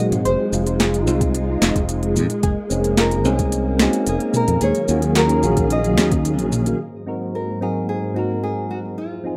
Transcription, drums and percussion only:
0.12 closed hi-hat soft
0.12 mid tom medium
0.12 shaker soft
0.25 closed hi-hat medium
0.25 shaker soft
0.53 shaker medium
0.67 closed hi-hat soft
0.67 shaker soft
0.80 snare medium
0.80 closed hi-hat medium
0.80 shaker soft
0.94 closed hi-hat soft
0.94 shaker soft
1.07 shaker medium
1.21 kick loud
1.21 closed hi-hat soft
1.21 shaker soft
1.35 closed hi-hat medium
1.35 shaker soft
1.62 snare medium
1.62 shaker medium
1.76 kick medium
1.76 closed hi-hat soft
1.76 shaker soft
1.89 closed hi-hat medium
1.89 shaker soft
2.03 closed hi-hat soft
2.16 mid tom medium
2.16 shaker medium
2.30 closed hi-hat soft
2.30 shaker soft
2.43 kick loud
2.43 closed hi-hat medium
2.43 shaker soft
2.71 shaker medium
2.84 closed hi-hat soft
2.84 shaker soft
2.97 snare medium
2.97 closed hi-hat medium
2.97 shaker soft
3.11 closed hi-hat soft
3.11 shaker soft
3.25 shaker medium
3.39 kick loud
3.39 closed hi-hat soft
3.39 shaker soft
3.52 closed hi-hat medium
3.52 shaker soft
3.79 snare medium
3.79 shaker medium
3.93 closed hi-hat soft
3.93 shaker soft
4.07 closed hi-hat medium
4.07 shaker soft
4.20 closed hi-hat soft
4.34 mid tom medium
4.34 shaker medium
4.48 closed hi-hat soft
4.48 mid tom medium
4.48 shaker soft
4.61 closed hi-hat medium
4.61 shaker soft
4.75 closed hi-hat soft
4.75 shaker soft
4.88 shaker medium
5.02 closed hi-hat soft
5.02 shaker soft
5.15 snare medium
5.15 closed hi-hat medium
5.15 shaker soft
5.29 closed hi-hat soft
5.29 shaker soft
5.43 shaker medium
5.57 kick loud
5.57 closed hi-hat soft
5.57 shaker soft
5.70 closed hi-hat medium
5.70 shaker soft
5.84 closed hi-hat soft
5.84 shaker soft
5.98 snare medium
5.98 shaker medium
6.12 kick loud
6.12 closed hi-hat soft
6.12 shaker soft
6.25 closed hi-hat medium
6.25 shaker soft
6.39 closed hi-hat soft
6.39 shaker soft
6.52 mid tom medium
6.52 shaker medium
6.66 closed hi-hat soft
6.66 shaker soft
7.07 shaker medium
7.21 shaker soft
8.71 shaker medium
8.84 shaker soft
8.98 shaker soft
9.25 shaker medium

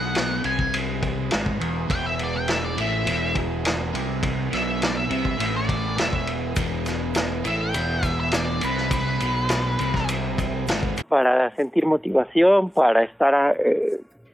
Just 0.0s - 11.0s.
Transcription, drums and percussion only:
0.15 snare loud
0.15 ride medium
0.44 ride medium
0.59 kick medium
0.74 ride medium
1.02 kick medium
1.02 ride medium
1.31 snare loud
1.31 ride medium
1.46 kick medium
1.61 ride medium
1.90 kick loud
1.90 ride medium
2.19 ride medium
2.48 snare loud
2.48 ride medium
2.78 ride medium
3.07 ride medium
3.35 kick medium
3.35 ride medium
3.65 snare loud
3.65 ride medium
3.95 ride medium
4.23 kick loud
4.23 ride medium
4.53 snare soft
4.53 ride medium
4.82 snare loud
4.82 ride medium
5.11 ride medium
5.25 kick medium
5.40 ride medium
5.69 kick medium
5.69 ride medium
5.98 snare loud
5.98 ride medium
6.13 kick medium
6.27 ride medium
6.56 kick loud
6.56 ride medium
6.56 shaker medium
6.86 snare soft
6.86 ride medium
6.86 shaker medium
7.15 snare loud
7.15 ride medium
7.15 shaker medium
7.45 ride medium
7.45 shaker medium
7.74 ride medium
7.74 shaker medium
8.03 kick medium
8.03 ride medium
8.03 shaker medium
8.31 snare loud
8.31 ride medium
8.31 shaker medium
8.61 ride medium
8.61 shaker medium
8.77 snare soft
8.91 kick loud
8.91 ride loud
8.91 shaker medium
9.20 ride medium
9.20 shaker medium
9.49 snare loud
9.49 ride medium
9.49 shaker medium
9.79 ride medium
9.79 shaker medium
9.94 kick medium
9.94 snare soft
10.09 ride loud
10.09 shaker medium
10.38 kick medium
10.38 ride medium
10.38 shaker medium
10.67 snare loud
10.67 ride medium
10.67 shaker medium
10.83 kick medium
10.97 ride medium
10.97 shaker medium

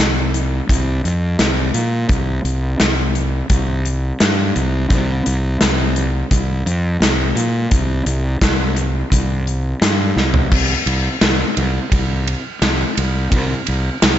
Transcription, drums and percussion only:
0.34 closed hi-hat medium
0.69 kick medium
0.69 closed hi-hat medium
1.05 closed hi-hat medium
1.39 snare medium
1.39 closed hi-hat medium
1.74 closed hi-hat medium
2.09 kick medium
2.09 closed hi-hat medium
2.45 closed hi-hat medium
2.80 snare medium
2.80 closed hi-hat medium
3.15 closed hi-hat medium
3.50 kick medium
3.50 closed hi-hat medium
3.85 closed hi-hat soft
4.20 snare medium
4.20 closed hi-hat medium
4.56 closed hi-hat medium
4.90 kick medium
4.90 closed hi-hat medium
5.26 closed hi-hat medium
5.61 snare loud
5.61 closed hi-hat medium
5.96 closed hi-hat medium
6.31 kick medium
6.31 closed hi-hat medium
6.67 closed hi-hat medium
7.02 snare loud
7.02 closed hi-hat medium
7.37 closed hi-hat medium
7.71 kick medium
7.71 closed hi-hat medium
8.06 closed hi-hat medium
8.41 kick medium
8.41 snare medium
8.41 closed hi-hat medium
8.76 closed hi-hat medium
9.12 kick medium
9.12 closed hi-hat medium
9.47 closed hi-hat soft
9.82 snare loud
9.82 closed hi-hat medium
10.17 snare soft
10.34 floor tom medium
10.52 kick medium
10.52 crash medium
10.87 ride medium
11.21 snare loud
11.21 ride medium
11.57 ride medium
11.92 kick medium
11.92 ride medium
12.27 ride medium
12.62 snare medium
12.62 ride medium
12.97 ride medium
13.32 kick medium
13.32 ride medium
13.67 ride medium
14.02 snare loud
14.02 ride loud

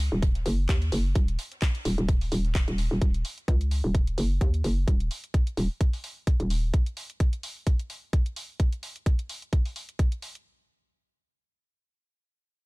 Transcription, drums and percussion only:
0.00 closed hi-hat medium
0.22 kick loud
0.22 closed hi-hat medium
0.35 snare soft
0.35 closed hi-hat soft
0.46 closed hi-hat medium
0.46 open hi-hat loud
0.69 kick loud
0.69 snare loud
0.69 clap loud
0.69 closed hi-hat medium
0.82 closed hi-hat soft
0.92 closed hi-hat medium
0.92 open hi-hat loud
1.15 kick loud
1.15 closed hi-hat medium
1.28 closed hi-hat soft
1.39 closed hi-hat medium
1.39 open hi-hat loud
1.52 snare soft
1.52 closed hi-hat soft
1.61 kick loud
1.61 snare loud
1.61 clap loud
1.61 closed hi-hat medium
1.75 closed hi-hat soft
1.85 closed hi-hat medium
1.85 open hi-hat loud
1.98 closed hi-hat soft
2.09 kick loud
2.09 closed hi-hat medium
2.21 closed hi-hat soft
2.21 open hi-hat medium
2.32 closed hi-hat medium
2.32 open hi-hat loud
2.45 snare soft
2.45 closed hi-hat soft
2.55 kick loud
2.55 snare loud
2.55 clap loud
2.55 closed hi-hat medium
2.68 snare soft
2.68 closed hi-hat soft
2.78 closed hi-hat medium
2.78 open hi-hat loud
2.91 snare soft
3.02 kick loud
3.02 closed hi-hat medium
3.14 closed hi-hat soft
3.25 open hi-hat medium
3.38 closed hi-hat soft
3.48 kick loud
3.48 closed hi-hat medium
3.61 closed hi-hat soft
3.71 open hi-hat loud
3.95 kick loud
3.95 closed hi-hat medium
4.07 closed hi-hat soft
4.18 open hi-hat medium
4.41 kick loud
4.41 closed hi-hat medium
4.54 closed hi-hat soft
4.64 open hi-hat loud
4.88 kick loud
4.88 closed hi-hat medium
5.00 closed hi-hat soft
5.11 open hi-hat medium
5.24 closed hi-hat soft
5.34 kick loud
5.34 closed hi-hat medium
5.47 closed hi-hat soft
5.57 open hi-hat medium
5.81 kick loud
5.81 closed hi-hat medium
5.93 open hi-hat medium
6.04 open hi-hat medium
6.27 kick loud
6.27 closed hi-hat medium
6.40 closed hi-hat soft
6.50 open hi-hat medium
6.74 kick loud
6.74 closed hi-hat medium
6.86 closed hi-hat soft
6.97 open hi-hat medium
7.10 closed hi-hat soft
7.20 kick loud
7.20 closed hi-hat medium
7.33 closed hi-hat medium
7.43 open hi-hat medium
7.67 kick loud
7.67 closed hi-hat medium
7.79 closed hi-hat soft
7.90 open hi-hat medium
8.13 kick loud
8.13 closed hi-hat medium
8.26 closed hi-hat soft
8.36 open hi-hat medium
8.60 kick loud
8.60 closed hi-hat medium
8.72 closed hi-hat soft
8.83 open hi-hat medium
8.96 closed hi-hat soft
9.06 kick loud
9.06 closed hi-hat medium
9.19 closed hi-hat soft
9.29 open hi-hat medium
9.42 closed hi-hat soft
9.53 kick loud
9.53 closed hi-hat medium
9.65 open hi-hat medium
9.76 open hi-hat medium
9.89 closed hi-hat soft
9.99 kick loud
9.99 closed hi-hat medium
10.12 closed hi-hat soft
10.22 open hi-hat medium
10.35 closed hi-hat soft

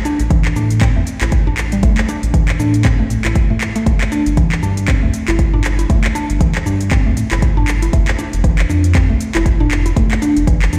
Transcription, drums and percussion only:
0.05 closed hi-hat soft
0.05 shaker medium
0.20 closed hi-hat soft
0.20 shaker medium
0.30 kick loud
0.30 closed hi-hat medium
0.30 shaker soft
0.45 clap medium
0.56 shaker medium
0.70 closed hi-hat soft
0.70 shaker medium
0.81 kick loud
0.81 clap loud
0.81 closed hi-hat medium
0.81 shaker soft
1.07 closed hi-hat soft
1.07 shaker loud
1.21 clap medium
1.21 closed hi-hat soft
1.21 shaker medium
1.32 kick loud
1.32 closed hi-hat medium
1.32 shaker soft
1.47 mid tom medium
1.58 clap medium
1.58 shaker medium
1.72 closed hi-hat soft
1.72 shaker medium
1.83 kick loud
1.83 closed hi-hat medium
1.83 mid tom medium
1.83 shaker soft
1.98 clap medium
2.09 closed hi-hat soft
2.09 shaker medium
2.23 closed hi-hat soft
2.23 shaker medium
2.34 kick loud
2.34 closed hi-hat medium
2.34 shaker soft
2.49 clap medium
2.60 shaker medium
2.74 closed hi-hat soft
2.74 shaker medium
2.85 kick loud
2.85 clap medium
2.85 closed hi-hat medium
2.85 shaker soft
3.10 closed hi-hat soft
3.10 mid tom medium
3.10 shaker medium
3.25 clap medium
3.25 closed hi-hat soft
3.25 shaker medium
3.35 kick loud
3.35 closed hi-hat medium
3.35 shaker soft
3.50 mid tom medium
3.61 clap medium
3.61 shaker medium
3.76 closed hi-hat soft
3.76 shaker medium
3.86 kick loud
3.86 closed hi-hat medium
3.86 mid tom medium
3.86 shaker soft
4.01 clap medium
4.12 closed hi-hat soft
4.12 shaker medium
4.26 closed hi-hat soft
4.26 shaker soft
4.37 kick loud
4.37 closed hi-hat medium
4.37 shaker soft
4.52 clap medium
4.63 shaker medium
4.77 closed hi-hat soft
4.77 shaker medium
4.88 kick loud
4.88 clap medium
4.88 closed hi-hat medium
4.88 shaker soft
5.14 closed hi-hat soft
5.14 shaker medium
5.28 clap medium
5.28 closed hi-hat soft
5.28 shaker medium
5.39 kick loud
5.39 closed hi-hat medium
5.39 shaker soft
5.54 mid tom medium
5.64 clap medium
5.64 shaker medium
5.79 closed hi-hat soft
5.79 shaker soft
5.90 kick loud
5.90 closed hi-hat medium
5.90 mid tom medium
5.90 shaker soft
6.04 clap medium
6.15 closed hi-hat soft
6.15 shaker medium
6.30 closed hi-hat soft
6.30 shaker soft
6.41 kick loud
6.41 closed hi-hat medium
6.41 shaker soft
6.55 clap medium
6.66 shaker medium
6.81 closed hi-hat soft
6.81 shaker medium
6.91 kick loud
6.91 clap medium
6.91 closed hi-hat medium
6.91 shaker soft
7.17 closed hi-hat medium
7.17 mid tom loud
7.17 shaker medium
7.31 clap medium
7.31 closed hi-hat soft
7.31 shaker medium
7.42 kick loud
7.42 closed hi-hat medium
7.42 shaker soft
7.57 mid tom loud
7.68 clap medium
7.68 shaker medium
7.82 closed hi-hat soft
7.82 shaker soft
7.93 kick loud
7.93 closed hi-hat medium
7.93 mid tom medium
7.93 shaker soft
8.08 clap medium
8.19 closed hi-hat soft
8.19 shaker medium
8.33 closed hi-hat soft
8.33 shaker soft
8.44 kick loud
8.44 closed hi-hat medium
8.44 shaker soft
8.59 clap medium
8.70 shaker medium
8.84 closed hi-hat soft
8.84 shaker soft
8.95 kick loud
8.95 clap medium
8.95 closed hi-hat medium
8.95 shaker soft
9.21 closed hi-hat medium
9.21 shaker medium
9.35 clap medium
9.35 closed hi-hat soft
9.35 shaker medium
9.46 kick loud
9.46 closed hi-hat medium
9.46 shaker soft
9.60 mid tom loud
9.71 clap medium
9.71 shaker medium
9.86 closed hi-hat soft
9.86 shaker soft
9.96 kick loud
9.96 closed hi-hat medium
9.96 mid tom medium
9.96 shaker soft
10.11 clap loud
10.22 closed hi-hat soft
10.22 shaker medium
10.37 closed hi-hat soft
10.37 shaker soft
10.47 kick loud
10.47 closed hi-hat medium
10.47 shaker soft
10.62 clap medium
10.73 closed hi-hat soft
10.73 shaker medium

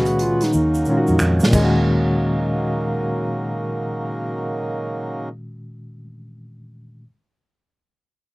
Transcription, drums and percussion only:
0.05 closed hi-hat soft
0.05 shaker soft
0.19 closed hi-hat medium
0.41 snare soft
0.41 closed hi-hat medium
0.41 shaker soft
0.53 shaker medium
0.74 shaker soft
0.85 shaker soft
1.07 shaker soft
1.19 finger snap medium
1.19 shaker medium
1.40 snare medium
1.40 shaker medium
1.53 kick loud
1.53 crash medium
1.53 shaker medium

